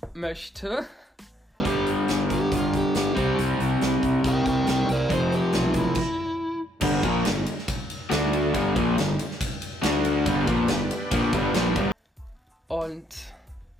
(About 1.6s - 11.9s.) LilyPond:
<<
  \new Staff \with { instrumentName = "Electric slide guitar" } { \time 4/4 \key c \major \tempo 4 = 139 g'8 r4 g'8 f'8 g'8 g'4 | r2 <bes' g''>8 <bes' g''>8 <bes' g''>8 <bes' d''>8 | c''8 g'8 f'8 e'2 r8 | r1 |
r1 | r1 | }
  \new Staff \with { instrumentName = "Tonewheel organ" } { \time 4/4 \key c \major r1 | r1 | r1 | r1 |
r1 | \tuplet 3/2 { <c' ees' aes' c''>8 <b d' g' b'>4~ } <b d' g' b'>2. | }
  \new Staff \with { instrumentName = "Overdriven electric guitar" } { \clef bass \time 4/4 \key c \major <g, d g>2.~ <g, d g>8 <c g c'>8~ | <c g c'>2.~ <c g c'>8 r8 | <f, c f>2 r2 | <g, d g>8 <bes, f bes>8 <g, d>8 r4. <d a d'>4 |
<g, d g>8 <bes, f bes>8 <g, d>8 r4. <d a d'>4 | <g, d g>8 <bes, f bes>8 <g, d>8 r8 <bes, f bes>8 <g, d g>8 <bes, f bes>8 <g, d g>8 | }
  \new Staff \with { instrumentName = "Fingered electric bass" } { \clef bass \time 4/4 \key c \major g,,4 g,,4 g,,4 g,,8 c,8 | c,8 c,8 c,8 c,8 c,8 c,8 c,8 c,8 | f,,4 b,,4 r2 | g,,8 bes,,8 g,,8 r4. d,4 |
g,,8 bes,,8 g,,8 r4. d,4 | g,,8 bes,,8 g,,8 r8 bes,,8 g,,8 bes,,8 g,,8 | }
  \new DrumStaff \with { instrumentName = "Drums" } \drummode { \time 4/4 <hh bd>8 hh8 <hh sn>8 <hh bd>8 <hh bd>8 <hh bd>8 <hh sn>8 <hh bd>8 | hh8 hh8 <hh sn>8 <hh bd>8 <hh bd>8 <hh bd>8 <hh sn>8 hh8 | <hh bd>8 hh8 <hh sn>8 <hh bd>8 <cymc bd>4 r4 | <cymc bd>8 <bd cymr>8 <cymr sn>8 cymr16 sn16 <bd cymr>8 cymr8 <cymr sn>8 cymr8 |
<bd cymr>8 <bd cymr>8 <cymr sn>8 cymr16 sn16 <bd cymr>8 cymr8 <cymr sn>8 cymr8 | <bd cymr>8 <bd cymr>8 <cymr sn>8 cymr8 <bd cymr>8 <bd cymr>8 <cymr sn>8 <bd cymr>8 | }
>>